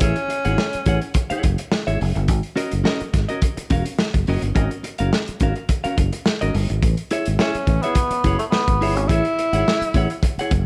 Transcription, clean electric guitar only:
0.01 E4 G#4 C#5 E5
0.17 muted clean electric guitar stroke
0.28 muted clean electric guitar stroke
0.45 E4 G#4 C#5 F#5
0.58 muted clean electric guitar stroke
0.86 E4 G#4 C#5 F#5
1.01 muted clean electric guitar stroke
1.16 muted clean electric guitar stroke
1.30 E4 G#4 C#5 F#5
1.43 muted clean electric guitar stroke
1.59 muted clean electric guitar stroke
1.72 muted clean electric guitar stroke
1.87 E4 G#4 C#5 E5
2.00 muted clean electric guitar stroke
2.16 muted clean electric guitar stroke
2.56 C#4 F#4 A#4 D#5
2.84 C#4 F#4 A#4 D#5
3.13 muted clean electric guitar stroke
3.29 C#4 F#4 A#4 D#5
3.57 muted clean electric guitar stroke
3.70 C#4 F#4 A#4 F5
3.85 muted clean electric guitar stroke
4.14 muted clean electric guitar stroke
4.28 C#4 F#4 A#4 D#5
4.43 muted clean electric guitar stroke
4.55 C#4 F#4 A#4 D#5
4.70 muted clean electric guitar stroke
4.83 muted clean electric guitar stroke
4.99 C#4 F#4 A#4 F5
5.14 muted clean electric guitar stroke
5.42 C#4 F#4 A#4 F5
5.56 muted clean electric guitar stroke
5.70 muted clean electric guitar stroke
5.84 C#4 F#4 A#4 F5
5.97 muted clean electric guitar stroke
6.13 muted clean electric guitar stroke
6.26 muted clean electric guitar stroke
6.41 C#4 F#4 A#4 D#5
6.55 muted clean electric guitar stroke
6.70 muted clean electric guitar stroke
7.11 E4 G#4 C#5 E5
7.40 E4 G#4 C#5 E5
7.69 muted clean electric guitar stroke
7.84 E4 G#4 C#5 E5
8.12 muted clean electric guitar stroke
8.24 E4 G#4 C#5 F#5
8.40 muted clean electric guitar stroke
8.68 muted clean electric guitar stroke
8.81 E4 G#4 C#5 E5
8.97 muted clean electric guitar stroke
9.10 E4 G#4 C#5 E5
9.25 muted clean electric guitar stroke
9.39 muted clean electric guitar stroke
9.53 E4 G#4 C#5 F#5
9.68 muted clean electric guitar stroke
9.95 E4 G#4 C#5 F#5
10.11 muted clean electric guitar stroke
10.24 muted clean electric guitar stroke
10.39 E4 G#4 C#5 F#5

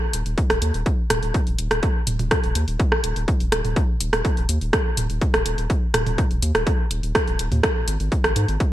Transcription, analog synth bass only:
0.13 D#1
0.26 D#1
0.50 D#1
0.62 D#2
0.74 D#1
1.10 D#1
1.23 D#1
1.47 D#1
1.59 D#1
1.71 D#1
2.07 D#1
2.19 D#1
2.44 D#1
2.55 D#2
2.68 D#1
3.04 D#1
3.16 D#1
3.40 D#1
3.52 D#1
3.65 D#1
4.01 D#1
4.13 D#1
4.37 D#1
4.49 D#2
4.61 D#1
4.97 D#1
5.10 D#1
5.34 D#1
5.46 D#1
5.58 D#1
5.94 D#1
6.06 D#1
6.31 D#1
6.42 D#2
6.55 D#1
6.91 D#1
7.03 D#1
7.27 D#1
7.39 D#1
7.52 D#2
7.88 G#1
8.00 G#1
8.24 G#1
8.36 G#2
8.48 G#1

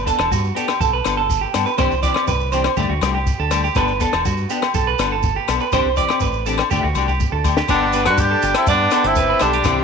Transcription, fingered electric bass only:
Already playing: G1
0.19 E1
0.32 G2
0.81 B1
1.06 G1
1.55 G2
1.79 C2
1.92 C2
2.28 C2
2.77 D2
2.89 D2
3.01 C2
3.39 D2
3.76 G1
4.13 E1
4.26 G2
4.75 B1
4.99 G1
5.48 B1
5.73 C2
5.85 C2
6.22 A1
6.72 D2
6.84 D2
6.95 C2
7.32 D2
7.69 G1
8.06 G2
8.43 G1
8.67 G2
9.04 G1
9.41 B1
9.65 C2

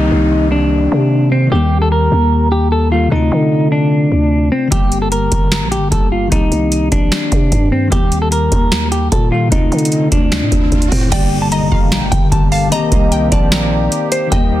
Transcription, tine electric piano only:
Already playing: D#3 A#3 C4 G4
1.47 D#3 G3
1.53 A#3 G4
2.90 D#3 G3 A#3
2.94 A4
3.08 C3 A3
3.13 C4 F4
4.68 D3 G3
4.73 A#3 G4
5.90 D3 G3 A#3 G4
6.27 D#3 A#3
6.33 C4 G4
7.87 D#3 G3
7.93 A#3 G4
9.30 D#3 G3 A#3
9.34 A4
9.48 C3 A3
9.53 C4 F4
11.08 D3 G3
11.13 A#3 G4
12.30 D3 G3 A#3
12.34 G4
12.67 D#3 A#3
12.73 C4 G4
14.27 D#3 G3
14.33 A#3 G4

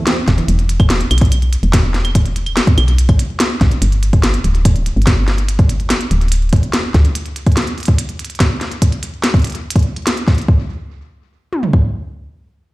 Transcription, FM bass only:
0.28 E1
0.48 E1
1.11 B1
1.63 E1
2.78 B1
3.61 B1
3.82 G1
4.44 D1
4.96 G1
6.11 D1
6.94 D2

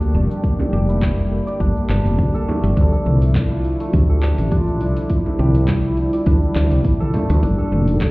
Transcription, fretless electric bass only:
Already playing: D2
0.15 F1
0.73 F1
1.60 G1
1.89 G1
2.05 F1
2.19 D2
2.64 G1
2.77 D2
3.06 C2
3.93 D2
4.38 A1
4.81 C2
5.39 C2
6.26 D2
6.56 D2
6.72 C2
6.85 A1
7.30 D2
7.43 G1
7.72 F1

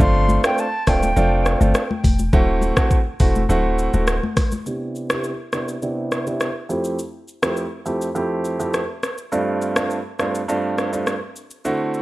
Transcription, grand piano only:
0.00 A3 C4 D4 F4
0.44 A3 C4 D4 F4
0.87 A3 C4 D4 F4
1.16 A3 C4 D4 F4
1.60 A3 C4 D4 F4
2.33 A3 C4 E4 F#4
2.77 A3 C4 E4 F#4
3.20 A3 C4 E4 F#4
3.49 A3 C4 E4 F#4
3.94 A3 C4 E4 F#4
4.66 C3 B3 D4 E4 G4
5.10 C3 B3 D4 E4 G4
5.53 C3 B3 D4 E4 G4
5.82 C3 B3 D4 E4 G4
6.26 C3 B3 D4 E4 G4
6.69 F2 A3 C4 E4 G4
7.43 F2 A3 C4 E4 G4
7.86 F2 A3 C4 E4 G4
8.15 F2 A3 C4 E4 G4
8.59 F2 A3 C4 E4 G4
9.32 G2 A3 C4 D4 F4
9.76 G2 A3 C4 D4 F4
10.19 G2 A3 C4 D4 F4
10.48 G2 A3 C4 D4 F4
10.93 G2 A3 C4 D4 F4
11.65 D3 A3 C4 E4 F#4

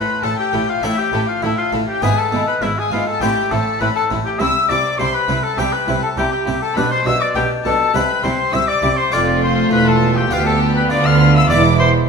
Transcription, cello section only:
0.23 A2
0.54 A2
0.84 A2
1.14 A2
1.43 A2
1.73 A2
2.02 G#2
2.32 G#2
2.63 G#2
2.93 G#2
3.22 A2
3.52 A2
3.82 A2
4.11 A2
4.41 C3
4.70 C3
5.00 C3
5.29 C3
5.58 C3
5.88 C3
6.17 C3
6.47 C3
6.77 B2
7.06 B2
7.36 B2
7.65 B2
7.94 C3
8.24 C3
8.54 C3
8.83 C3
9.12 F2
9.72 E2
10.32 D2
10.91 D3
11.50 E2

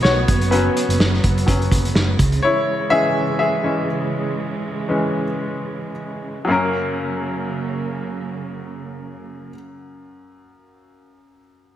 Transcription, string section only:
Already playing: D#3 F#3 B3
0.29 C#3 F#3
2.20 E3 G#3
6.48 C#3 F#3 A#3

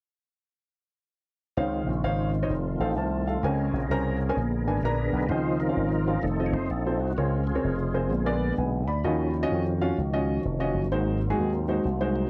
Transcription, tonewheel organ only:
1.57 D#3 C4 C#4 F4
2.50 A3 C4
3.43 C#4 G#4 A#4
4.36 D3 B3
4.83 D4 G#4 B4
5.29 D#3 F3 C4 D#4 F4 C5
5.60 D#4 F4 A#4
6.22 D#3 A3 C4 D#4 A4
6.46 C#5
6.54 C5
6.70 A4
7.00 F#4
7.17 C#3 G#3 C4 F4 G#4
7.47 C4 F4 G#4
8.10 D3 G#3 B3
9.04 D#3 F3 C#4
10.92 F#3 A#3 C4
12.15 F#3 A#3 C4

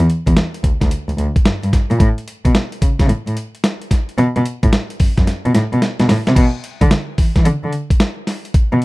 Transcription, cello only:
0.27 E2
0.64 D2
0.82 D2
1.09 D2
1.18 D2
1.45 G2
1.63 G2
1.90 A#2
2.00 A2
2.45 B2
2.82 C#3
3.00 C#3
3.09 A2
3.27 A2
4.18 B2
4.36 B2
4.63 A2
5.00 F#2
5.18 F#2
5.46 B2
5.55 A2
5.73 B2
6.00 B2
6.10 A2
6.28 C3
6.36 B2
6.81 D3
7.18 E3
7.36 E3
7.46 D3
7.64 D3
8.73 B2

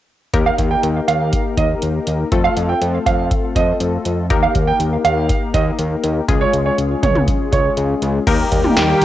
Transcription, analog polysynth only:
0.34 A#3 D#4 G4 A#4
2.32 A3 C4 F4 A4
4.30 A#3 D#4 G4 A#4
6.28 G#3 C#4 F4 G#4
8.27 A#3 D#4 G4 A#4

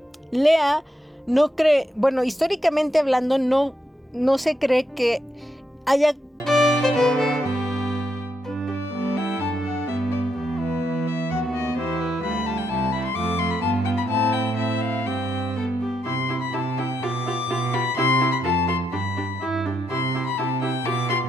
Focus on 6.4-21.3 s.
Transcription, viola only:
6.47 D4
6.95 C4
7.44 B3
8.45 D4
8.93 B3
9.17 E4
9.40 D4
9.87 B3
10.35 B3
11.30 B3
11.78 E4
12.23 G3
12.47 G3
12.70 G3
12.93 G3
13.16 A3
13.40 A3
13.63 B3
13.86 B3
14.10 C4
14.57 C4
15.06 C4
15.56 B3
16.06 E4
16.29 E4
16.53 E4
16.78 E4
17.03 F4
17.27 F4
17.50 F4
17.74 F4
17.97 E4
18.21 E4
18.44 F4
18.68 F4
18.93 D4
19.17 D4
19.41 E4
19.66 D4
19.90 E4
20.14 E4
20.38 E4
20.62 E4
20.86 F4
21.09 F4

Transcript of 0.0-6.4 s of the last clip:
Lea no cree, bueno, históricamente hablando, no, no se cree que haya